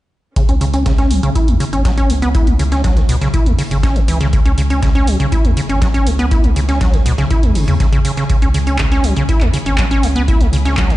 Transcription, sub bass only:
0.49 C#2
1.11 C#2
1.23 B1
1.48 E2
1.73 G#1
2.10 C#2
2.47 C#2
3.09 C#2
3.22 B1
3.46 E2
3.71 G#1
4.08 C#2
4.45 C#2
5.08 C#2
5.20 B1
5.45 E2
5.69 G#1
6.07 C#2
6.44 C#2
7.06 C#2
7.18 B1
7.43 E2
7.55 G#1
7.68 E2
7.80 B1
8.42 C#2
9.04 C#2
9.17 B1
9.41 E2
9.66 G#1
10.03 C#2
10.41 C#2

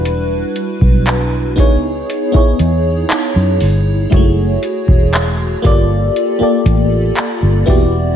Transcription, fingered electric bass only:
Already playing: E1
0.81 B1
1.58 C#2
2.34 muted fingered electric bass stroke
2.60 E2
3.36 F#2
3.61 G1
4.12 F#1
4.88 E1
5.65 G1
6.41 muted fingered electric bass stroke
6.66 A1
7.43 G1
7.68 E1

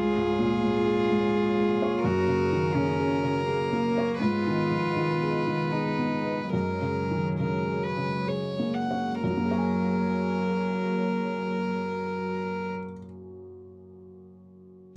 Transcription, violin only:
Already playing: G#4
2.06 A#4
4.21 B4
6.54 A#4
7.39 A#4
7.83 B4
8.28 C#5
8.74 F#5
9.23 A#4

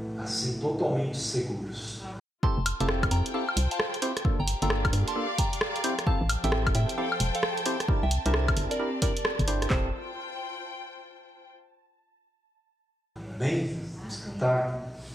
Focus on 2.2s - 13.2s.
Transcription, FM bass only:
2.58 F1
2.81 F1
3.03 C2
3.11 F2
3.57 C2
4.39 G1
4.62 G1
4.85 F1
4.93 G2
6.21 A1
6.44 A1
6.67 G1
6.75 A2
7.20 E1
8.03 C2
8.26 C2
8.48 A#1
8.57 G1
9.39 G1
9.70 F1

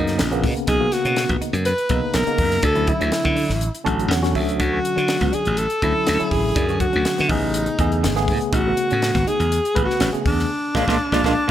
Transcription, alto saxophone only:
Already playing: D#4
0.67 G#4
0.93 F#4
1.66 B4
2.15 A#4
2.65 A4
2.89 E4
4.61 F#4
5.34 G#4
5.58 A4
6.31 G#4
6.81 F#4
7.29 D#4
8.55 F#4
9.28 G#4
9.85 F#4
10.27 D4

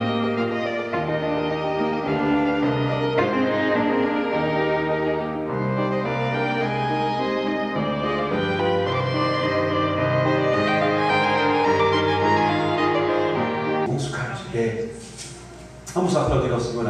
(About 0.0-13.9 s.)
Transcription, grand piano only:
Already playing: A#2 A#4
0.09 D#5
0.23 A#4
0.38 A#2
0.51 A#4
0.66 D5
0.79 A#4
0.94 D#2
1.08 A#4
1.22 D#5
1.37 A#4
1.51 D#5
1.64 G4
1.78 D#4
1.92 G4
2.06 D2
2.20 B4
2.34 F5
2.47 B4
2.62 C2
2.76 A#4
2.89 D#5
3.03 A#4
3.18 G#2
3.32 G#4
3.46 C5
3.60 G#4
3.75 A#2
3.89 G#4
4.04 A#4
4.18 G#4
4.33 D#2
4.47 G4
4.61 A#4
4.76 G4
4.91 A#4
5.05 D#4
5.20 A#3
5.35 D#4
5.49 C2
5.78 D#4 G4
6.05 C2
6.34 D4 A#4
6.62 C2
6.89 D#4
7.18 C3
7.47 D#4
7.75 D2
8.03 F4 G#4
8.31 G2
8.59 F4 G4
8.86 C2
9.14 D#4
9.41 G2
9.70 D#4
9.98 C2
10.25 D#4 G4
10.53 G#2
10.82 D#4 G#4
11.10 G#2
11.38 D4 A#4
11.66 G2
11.94 D#4 A#4
12.22 G#2
12.51 D#4
12.79 D#3
13.08 D#4
13.37 A#2
13.66 D#4 G4

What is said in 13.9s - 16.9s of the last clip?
Vamos ficar de pé. Vamos aplaudir ao Senhor.